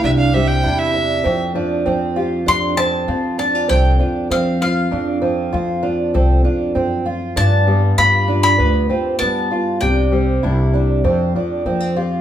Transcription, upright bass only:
\new Staff \with { instrumentName = "Upright bass" } { \clef bass \time 4/4 \key f \major \tempo 4 = 98 c,4 e,4 f,8 r8 f4 | f,4 f,4 c,8 r8 f4 | f,4 f,4 c,8 r8 ges,4 | g,4 g,4 d,8 r8 g4 |
c,4 c,4 f,8 r8 f4 | }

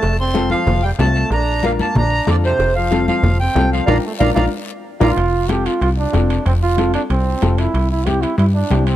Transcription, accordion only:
\new Staff \with { instrumentName = "Accordion" } { \time 4/4 \key f \major \tempo 4 = 187 a''8 c'''4 f''4 g''8 a''4 | bes''4 f''8 a''8 bes''4 d''8 c''8~ | c''8 f''4 f''4 g''4 f''8 | <d'' f'' bes''>8 r8 <d'' f'' bes''>8 <d'' f'' bes''>8 r4. <d'' f'' bes''>8 |
r1 | r1 | r1 | }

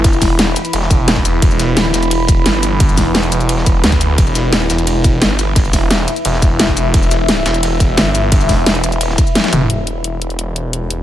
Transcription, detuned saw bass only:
\new Staff \with { instrumentName = "Detuned saw bass" } { \clef bass \time 4/4 \key e \minor \tempo 4 = 174 g,,8 e,,4 r8 e,,4. e,,8 | e,,4. e,,4. g,,4~ | g,,8 e,,4 e,,4. d,4 | e,,4. e,,4. g,,4~ |
g,,8 e,,4 r8 e,,4. e,,8 | e,,4. e,,4. g,,4~ | g,,8 e,,4 e,,4 r4 e,,8 | e,,1 | }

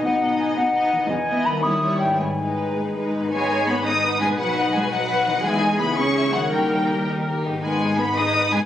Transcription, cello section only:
\new Staff \with { instrumentName = "Cello section" } { \clef bass \time 6/8 \key gis \minor \tempo 4. = 112 b,4. b,4. | e,4. dis,4. | gis,4. gis,4. | gis4 b8 dis'4 gis8 |
fis4 gis8 fis4. | gis4 b8 cis'4 fis8 | g4. r4. | gis4 b8 dis'4 gis8 | }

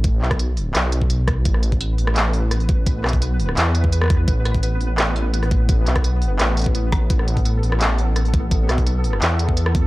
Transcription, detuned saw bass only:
\new Staff \with { instrumentName = "Detuned saw bass" } { \clef bass \time 4/4 \key c \major \tempo 4 = 170 a,,8 b,,4. b,,2 | a,,4. a,,2~ a,,8~ | a,,8 b,,4. e,2 | a,,4. a,,2~ a,,8~ |
a,,8 b,,4. a,,4 a,,4 | a,,4. a,,2~ a,,8~ | a,,8 b,,4. e,2 | }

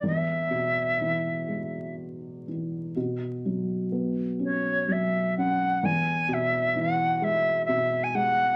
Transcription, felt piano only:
\new Staff \with { instrumentName = "Felt piano" } { \clef bass \time 6/8 \key e \major \tempo 4. = 42 e,8 b,8 e8 gis4 e8 | b,8 fis8 b8 cis'8 fis8 cis'8 | e,8 b,8 e8 gis8 b,8 gis8 | }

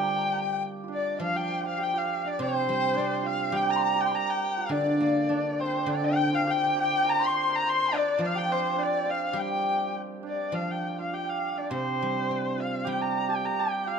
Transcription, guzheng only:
\new Staff \with { instrumentName = "Guzheng" } { \clef bass \time 2/4 \tempo 4 = 103 <d g>2 | f2 | c8 g8 c'4 | g2 |
d8 bes8 d'4 | d2~ | d4 r4 | f2 |
g2 | f2 | c8 g8 c'4 | g2 | }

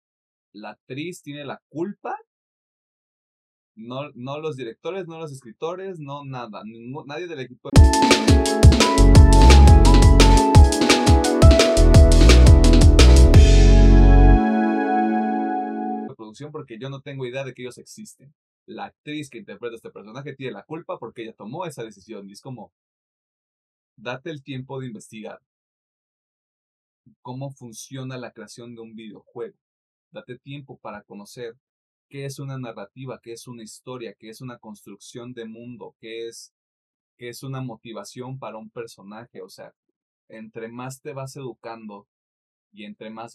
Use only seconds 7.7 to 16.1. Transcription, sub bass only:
\new Staff \with { instrumentName = "Sub bass" } { \clef bass \time 4/4 \key fis \minor \tempo 4 = 172 fis,,16 r2 r16 b,,16 r8. fis,,8 | fis,,8. cis,8. fis,,2 r8 | e,,16 r2 r16 gis,,16 r8. e,,8 | e,,8. b,,8. e,,4. b,,8 b,,16 d,,16 |
fis,,2. r4 | r1 | }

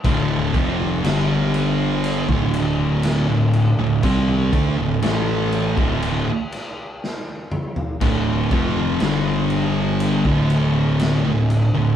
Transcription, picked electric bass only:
\new Staff \with { instrumentName = "Picked electric bass" } { \clef bass \time 4/4 \key d \minor \tempo 4 = 60 d,,8 f,,8 g,,4~ g,,16 d,,4 d,,8 d,,16 | c,8 d,16 d,,16 a,,8. d,,8 r4. r16 | d,,8 f,,8 g,,4~ g,,16 d,,4 d,,8 d,,16 | }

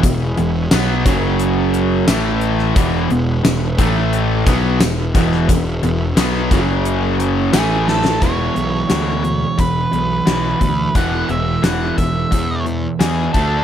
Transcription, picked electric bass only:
\new Staff \with { instrumentName = "Picked electric bass" } { \clef bass \time 4/4 \key e \mixolydian \tempo 4 = 88 e,,8 e,,8 b,,8 fis,,4. a,,4 | e,,8 e,,8 e,,8 a,,4 b,,8 e,,8 e,,8 | e,,8 e,,8 b,,8 fis,,4. a,,4 | e,,8 b,,8 d,4 e,,8 b,,8 b,,8 d,8 |
e,,8 e,,8 e,,8 e,,8 e,4 e,8 d,8 | }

